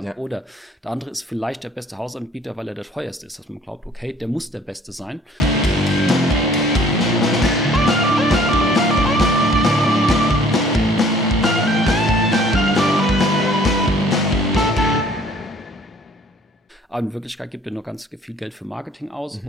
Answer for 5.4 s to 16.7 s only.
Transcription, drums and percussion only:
5.42 kick loud
5.42 ride medium
5.64 kick loud
5.64 ride medium
5.86 ride medium
6.09 snare loud
6.09 ride medium
6.31 kick medium
6.31 ride medium
6.53 ride medium
6.75 kick loud
6.75 ride medium
7.00 snare medium
7.22 snare medium
7.32 snare medium
7.42 kick loud
7.42 snare loud
7.42 crash loud
7.75 kick medium
7.86 snare loud
7.86 open hi-hat soft
8.31 kick loud
8.31 snare loud
8.31 open hi-hat medium
8.53 kick medium
8.75 snare loud
8.75 open hi-hat soft
8.97 kick medium
9.20 kick loud
9.20 snare loud
9.20 open hi-hat medium
9.53 kick medium
9.63 snare loud
9.63 open hi-hat soft
10.09 kick loud
10.09 snare loud
10.09 open hi-hat soft
10.31 kick medium
10.52 snare loud
10.52 open hi-hat soft
10.75 kick loud
10.98 snare loud
10.98 open hi-hat medium
11.31 kick medium
11.42 snare loud
11.42 open hi-hat medium
11.87 kick loud
11.87 snare loud
11.87 open hi-hat medium
12.09 kick medium
12.32 snare loud
12.32 open hi-hat medium
12.53 kick loud
12.75 snare loud
12.75 open hi-hat medium
13.09 kick medium
13.19 snare loud
13.19 open hi-hat soft
13.65 kick loud
13.65 snare loud
13.65 open hi-hat soft
13.88 kick medium
14.11 snare loud
14.11 open hi-hat soft
14.32 kick medium
14.55 kick loud
14.55 snare medium
14.76 kick medium
14.76 crash medium

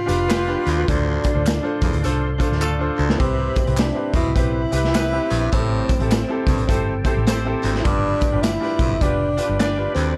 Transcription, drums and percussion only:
0.08 closed hi-hat medium
0.08 tambourine medium
0.30 snare loud
0.30 clap medium
0.30 closed hi-hat loud
0.30 tambourine medium
0.67 closed hi-hat medium
0.67 tambourine soft
0.88 kick loud
0.88 closed hi-hat medium
0.88 tambourine soft
1.24 kick medium
1.24 closed hi-hat medium
1.24 tambourine medium
1.46 snare loud
1.46 clap medium
1.46 closed hi-hat medium
1.46 tambourine medium
1.81 kick medium
1.81 closed hi-hat medium
1.81 tambourine soft
1.93 closed hi-hat medium
2.04 closed hi-hat medium
2.04 tambourine medium
2.40 kick medium
2.40 closed hi-hat medium
2.40 tambourine medium
2.52 snare soft
2.62 clap medium
2.62 tambourine medium
2.99 tambourine soft
3.10 snare medium
3.20 kick loud
3.20 closed hi-hat medium
3.56 kick medium
3.56 closed hi-hat medium
3.56 tambourine medium
3.67 closed hi-hat medium
3.77 snare loud
3.77 clap medium
3.77 closed hi-hat medium
3.77 tambourine medium
4.14 kick medium
4.14 closed hi-hat medium
4.14 tambourine soft
4.36 kick medium
4.36 closed hi-hat medium
4.36 tambourine medium
4.72 closed hi-hat medium
4.72 tambourine medium
4.84 snare soft
4.94 snare loud
4.94 clap medium
4.94 closed hi-hat loud
4.94 tambourine medium
5.30 closed hi-hat medium
5.30 tambourine soft
5.53 kick loud
5.53 closed hi-hat medium
5.53 tambourine soft
5.89 kick medium
5.89 closed hi-hat medium
5.89 tambourine medium
6.00 closed hi-hat medium
6.11 snare loud
6.11 clap medium
6.11 closed hi-hat medium
6.11 tambourine medium
6.47 kick medium
6.47 closed hi-hat medium
6.47 tambourine soft
6.58 closed hi-hat soft
6.69 kick medium
6.69 closed hi-hat medium
6.69 tambourine medium
7.05 kick medium
7.05 closed hi-hat medium
7.05 tambourine medium
7.27 snare loud
7.27 clap medium
7.27 closed hi-hat medium
7.27 tambourine medium
7.63 closed hi-hat medium
7.63 tambourine soft
7.75 snare soft
7.85 kick loud
7.85 closed hi-hat medium
7.85 tambourine soft
8.21 kick medium
8.21 closed hi-hat medium
8.21 tambourine medium
8.43 snare loud
8.43 clap medium
8.43 closed hi-hat medium
8.43 tambourine medium
8.62 snare soft
8.79 kick medium
8.79 closed hi-hat medium
8.79 tambourine soft
9.01 kick medium
9.01 closed hi-hat medium
9.01 tambourine medium
9.38 closed hi-hat medium
9.38 tambourine medium
9.59 snare loud
9.59 clap medium
9.59 closed hi-hat loud
9.59 tambourine medium
9.96 closed hi-hat medium
9.96 tambourine soft

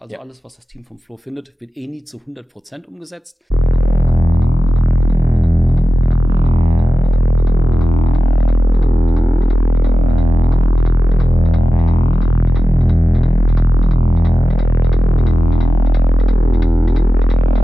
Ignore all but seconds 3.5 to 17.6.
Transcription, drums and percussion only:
3.65 tambourine soft
3.74 tambourine soft
3.99 tambourine soft
4.08 tambourine medium
4.33 tambourine soft
4.42 tambourine medium
4.67 tambourine soft
4.76 tambourine medium
5.01 tambourine soft
5.10 tambourine medium
5.35 tambourine soft
5.43 tambourine medium
5.69 tambourine soft
5.77 tambourine medium
6.03 tambourine soft
6.11 tambourine medium
6.37 tambourine soft
6.45 tambourine medium
6.71 tambourine soft
6.79 tambourine medium
7.04 tambourine soft
7.13 tambourine medium
7.38 tambourine soft
7.47 tambourine medium
7.72 tambourine soft
7.81 tambourine medium
8.06 tambourine soft
8.15 tambourine medium
8.40 tambourine soft
8.49 tambourine medium
8.74 tambourine soft
8.82 tambourine medium
9.08 tambourine soft
9.16 tambourine medium
9.42 tambourine soft
9.50 tambourine medium
9.76 tambourine soft
9.84 tambourine medium
10.10 tambourine soft
10.18 tambourine medium
10.44 tambourine soft
10.52 tambourine medium
10.77 tambourine soft
10.86 tambourine medium
11.11 tambourine soft
11.20 tambourine medium
11.45 tambourine soft
11.54 tambourine medium
11.79 tambourine soft
11.88 tambourine medium
12.13 tambourine soft
12.21 tambourine medium
12.47 tambourine soft
12.55 tambourine medium
12.81 tambourine soft
12.89 tambourine medium
13.15 tambourine soft
13.23 tambourine medium
13.49 tambourine soft
13.57 tambourine medium
13.82 tambourine soft
13.91 tambourine medium
14.16 tambourine soft
14.25 tambourine medium
14.50 tambourine soft
14.59 tambourine medium
14.84 tambourine soft
14.93 tambourine medium
15.18 tambourine soft
15.27 tambourine medium
15.52 tambourine soft
15.60 tambourine medium
15.86 tambourine soft
15.94 tambourine medium
16.20 tambourine soft
16.28 tambourine medium
16.54 tambourine soft
16.62 tambourine medium
16.88 tambourine soft
16.96 tambourine medium
17.21 tambourine soft
17.30 tambourine medium
17.55 tambourine soft

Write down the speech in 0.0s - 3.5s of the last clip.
Also ja. alles, was das Team vom Flo findet, wird eh nie zu 100 Prozent umgesetzt.